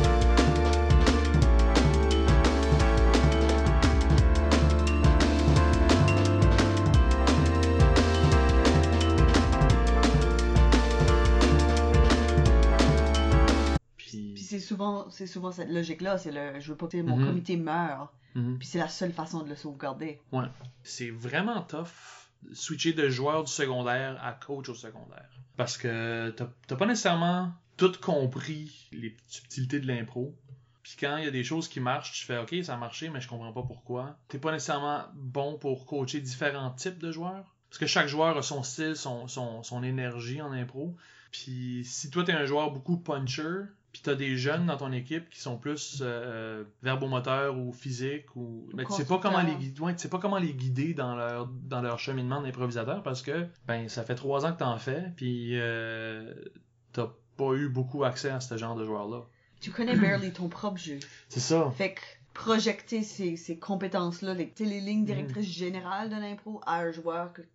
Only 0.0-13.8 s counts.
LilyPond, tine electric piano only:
\new Staff \with { instrumentName = "Tine electric piano" } { \time 4/4 \key d \minor \tempo 4 = 174 <bes d' f' a' d''>8. <bes d' f' f'' a''>4.~ <bes d' f' f'' a''>16 <bes d' f' d'' a''>4. | <a cis' e' g' cis''>8. <a cis' e' g' e''>4.~ <a cis' e' g' e''>16 <a cis' e' g' cis''>4. | <a cis' e' g' cis''>8. <a cis' e' g' e''>4.~ <a cis' e' g' e''>16 <a cis' e' g' cis''>4. | <a d' e' f' c''>8. <f a d' d'' e''>4.~ <f a d' d'' e''>16 <a d' e' f' c''>4. |
<a d' e' f' c''>8. <f a d' e' d''>4.~ <f a d' e' d''>16 <f a d' c'' e''>4. | <bes c' e' g' c''>8. <bes c' e' g' d''>4.~ <bes c' e' g' d''>16 <bes c' e' g' c''>4. | <bes c' e' g' c''>8. <bes c' e' g' d''>4.~ <bes c' e' g' d''>16 <bes c' e' g' c''>4 <bes c' e' g' c''>8 | <bes d' f' a' d''>8. <bes d' f' a' f''>4.~ <bes d' f' a' f''>16 <bes d' f' d'' a''>4. |
<bes d' f' a' d''>8. <bes d' f' f'' a''>4.~ <bes d' f' f'' a''>16 <bes d' f' d'' a''>4. | <a cis' e' g' cis''>8. <a cis' e' g' e''>4.~ <a cis' e' g' e''>16 <a cis' e' g' cis''>4. | }